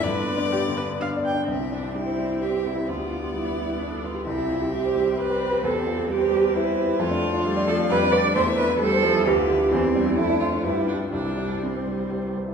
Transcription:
X:1
M:3/4
L:1/16
Q:1/4=130
K:C
V:1 name="Violin"
d8- d2 z2 | e4 g4 e4 | d12 | e8 d4 |
c4 B8 | A4 f4 d4 | e4 c4 B4 | c4 A4 B4 |
c8- c2 z2 |]
V:2 name="Cello"
D,8- D,2 z2 | C2 D2 E4 G2 E2 | F4 E4 D2 F2 | E4 G4 B4 |
A4 G4 E4 | F6 A2 B2 d2 | c2 B2 A4 G4 | C4 E2 F2 E2 D2 |
D4 C4 z4 |]
V:3 name="Grand piano"
(3G,,2 B,2 D2 (3B,2 D,2 B,2 (3D2 d2 D2 | C,, E D E G, c G, E c B c E | D,, G F G G, B G, G B A B G | C,, G F G G, c G, G c B c G |
E,, G F G G, c G, G c B c G | F,, D C D A, d A, D F,, D C D | E,, E D E G, c G, E D,, F E F | E,, E D E F,, D C D G,, F E F |
C,, E D E G, c G, E c B c E |]
V:4 name="Viola" clef=bass
B4 G2 B2 f2 g2 | C12 | B,12 | C12- |
C12 | A,4 G,2 F,2 G,4 | A,4 G,2 F,2 E,2 D,2 | E,2 G,2 A,4 G,4 |
G,8- G,2 z2 |]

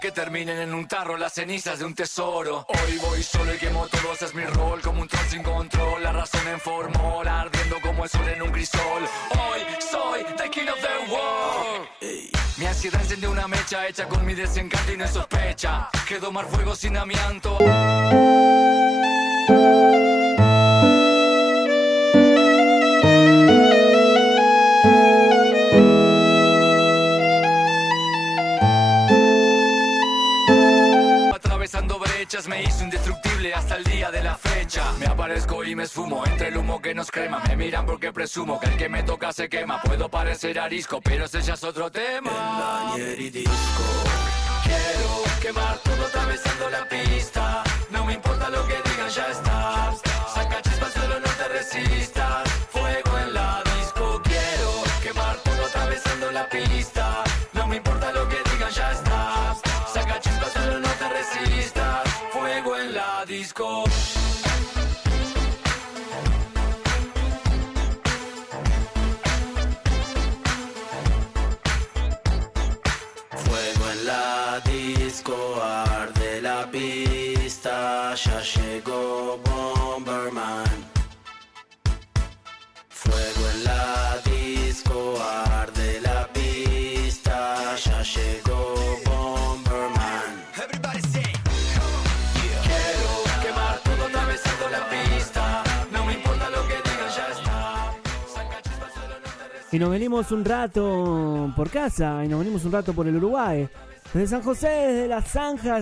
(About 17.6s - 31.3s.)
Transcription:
X:1
M:6/8
L:1/16
Q:3/8=44
K:Am
V:1 name="Violin"
e2 g4 a2 g2 f2 | e6 d3 e f e | ^d e ^f d e f ^g4 f d | e6 f ^g a b a f |
g2 a4 b2 a2 g2 |]
V:2 name="Nylon-string guitar"
A,,2 [A,C]6 [A,C]4 | A,,2 [B,D]6 [B,D]4 | ^D,2 [A,B,]6 [A,B,]4 | [E,^G,B,]12 |
A,,2 [A,C]6 [A,C]4 |]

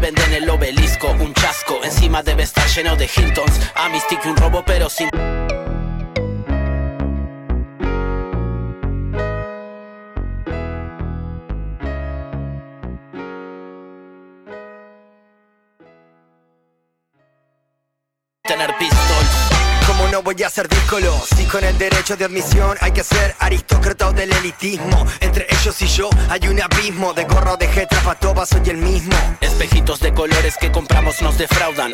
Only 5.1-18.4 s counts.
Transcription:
X:1
M:4/4
L:1/16
Q:1/4=90
K:F#mix
V:1 name="Synth pluck"
z2 c z3 B2 z8 | z16 | z16 | z16 |
z16 |]
V:2 name="Grand piano"
[E,B,Ge]8 [C,CEd]8 | [F,CGA]8 [G,GBd]8 | [E,B,Ge]8 [C,CEd]8 | [F,CGA]8 [G,GBd]8 |
[E,B,Ge]8 [C,CEd]8 |]
V:3 name="Analog synth bass" clef=bass
E,,,3 E,,,3 G,,,2 C,,3 C,,2 z B,,, z | F,,,3 A,,,3 F,,,2 G,,,2 z4 F,,,2 | E,,,3 E,,,3 G,,,2 C,,3 C,,2 z B,,, z | z16 |
z16 |]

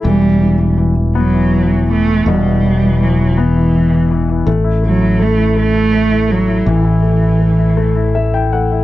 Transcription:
X:1
M:6/8
L:1/16
Q:3/8=54
K:Em
V:1 name="Grand piano"
z12 | z12 | z12 | z8 e g f2 |]
V:2 name="Grand piano"
E, E, E, E, E, E, B, E, E, E, E, E, | B,, E, E, E, E, E, B, E, E, E, E, E, | A, E A, E A, E A, E A, E A, E | E, E A, E A, E A, E A, E A, E |]
V:3 name="Cello" clef=bass
G,4 z2 F,4 A,2 | G,4 F,2 E,4 z2 | z2 F,2 A,2 A,4 F,2 | E,8- E,2 z2 |]
V:4 name="Fretless electric bass" clef=bass
E,,,12 | E,,,12 | A,,,12 | A,,,12 |]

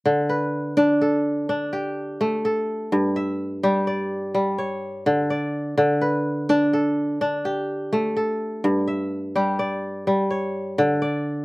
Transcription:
X:1
M:12/8
L:1/8
Q:3/8=84
K:Glyd
V:1 name="Kora"
z B2 D A3 G3 A2- | A e2 G d3 c3 d2- | d B2 D A3 G3 A2- | A e2 G d3 c3 d2 |]
V:2 name="Kora" clef=bass
D,2 z D2 z D2 z A,2 z | G,,2 z G,2 z G,2 z D,2 z | D,2 z D2 z D2 z A,2 z | G,,2 z G,2 z G,2 z D,2 z |]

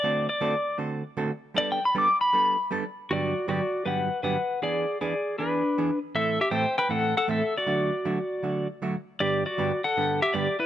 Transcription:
X:1
M:4/4
L:1/16
Q:"Swing" 1/4=157
K:G
V:1 name="Pedal steel guitar"
d2 d6 z8 | (3d2 g2 b2 d'2 b6 z4 | [Fd]4 [Fd]4 [Bf]4 [Bf]4 | [^Gd]4 [Gd]4 [DB]6 z2 |
[Ae]2 [Ge]2 [cg]2 [Bg]2 [Af]2 [Af]2 [Ae]2 [Fd]2- | [Fd]8- [Fd]2 z6 | [Gd]2 [Fd]4 [Af]4 [Ge]2 [Gd]2 [EB]2 |]
V:2 name="Hollow-body jazz guitar"
[D,A,CFA]2 z2 [D,A,CFA] z3 [D,A,CFA]2 z2 [D,A,CFA] z3 | [G,B,DA]2 z2 [G,B,DA] z3 [G,B,DA]2 z2 [G,B,DA] z3 | [G,,D,F,B,DG]2 z2 [G,,D,F,B,DG] z3 [G,,D,F,B,DG]2 z2 [G,,D,F,B,DG] z3 | [E,B,D^G]2 z2 [E,B,DG] z3 [E,B,DG]2 z2 [E,B,DG] z3 |
[A,,E,A,CEA]2 z2 [A,,E,A,CEA] z3 [A,,E,A,CEA]2 z2 [A,,E,A,CEA] z3 | [D,F,A,DF]2 z2 [D,F,A,DF] z3 [D,F,A,DF]2 z2 [D,F,A,DF] z3 | [G,,D,G,B,DG]2 z2 [G,,D,G,B,DG] z3 [G,,D,G,B,DG]2 z2 [G,,D,G,B,DG] z3 |]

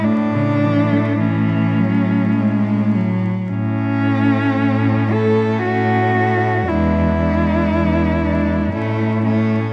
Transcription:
X:1
M:3/4
L:1/16
Q:1/4=56
K:A
V:1 name="Cello"
D4 C6 z2 | C6 A2 F4 | E8- E2 z2 |]
V:2 name="Cello"
A,8- A,2 z2 | z2 C4 C4 C2 | D2 D4 D2 C2 C2 |]
V:3 name="Cello" clef=bass
A,, C, E, A, E,2 F,2 G,2 F,2 | z2 A,4 A,4 A,2 | G,2 G,4 G,2 A,2 A,2 |]
V:4 name="Cello" clef=bass
A,,12 | A,,4 A,,4 A,,4 | E,,4 E,,4 A,,4 |]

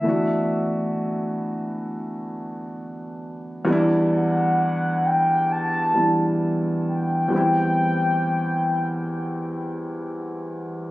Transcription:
X:1
M:4/4
L:1/8
Q:1/4=66
K:Em
V:1 name="Soft synth lead"
e3 z4 z | z f2 g a2 z g- | g6- g z |]
V:2 name="Grand piano"
[E,A,B,DF]8 | [E,,G,B,DE]4- [E,,G,B,DE] [E,,G,B,DE]3 | [E,,G,B,CE]8 |]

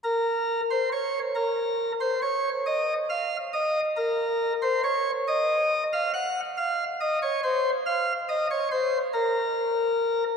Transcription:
X:1
M:12/8
L:1/16
Q:3/8=46
K:Bbm
V:1 name="Pipe organ"
B3 c d2 B3 c d2 e2 f2 e2 B3 c d2 | e3 f g2 f2 e d c2 f2 e d c2 B6 |]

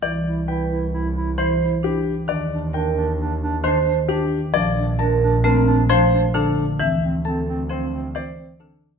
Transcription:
X:1
M:5/4
L:1/8
Q:1/4=133
K:C
V:1 name="Grand piano"
d z g z3 c z G z | d z g z3 c z G z | d z a z _B z c z A z | e z a z c z d z A z |]
V:2 name="Vibraphone"
z2 B z3 c z D z | z2 _B z3 c z D z | z2 _B z C z c z D z | z2 A z C z c z D z |]
V:3 name="Clarinet"
E E E E E E E E E z | D D D D D D D D D z | D D D D D D D D D z | C C C C C C C C C z |]
V:4 name="Marimba" clef=bass
E, z4 z E, z3 | _E, z4 z E, z3 | F, z3 A, z F, z D, z | E, z3 F, z E, z D, z |]
V:5 name="Double bass" clef=bass
C,,8- C,,2 | _E,,8- E,,2 | _B,,,8- B,,,2 | D,,8- D,,2 |]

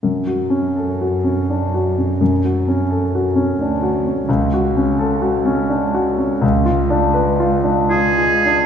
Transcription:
X:1
M:3/4
L:1/8
Q:1/4=84
K:F#m
V:1 name="Oboe"
z6 | z6 | z6 | z4 G2 |]
V:2 name="Grand piano"
(3F,, F C (3A F C (3D F C | (3F,, F C (3A F C (3D F C | (3C,, F C (3A F C (3D F C | (3C,, ^E D (3B E D (3E E D |]
V:3 name="French horn section" clef=bass
z6 | z6 | z6 | z4 G,2 |]
V:4 name="Cello section" clef=bass
F,,6- | F,,4 D,,2 | C,,6 | C,,4- C,, z |]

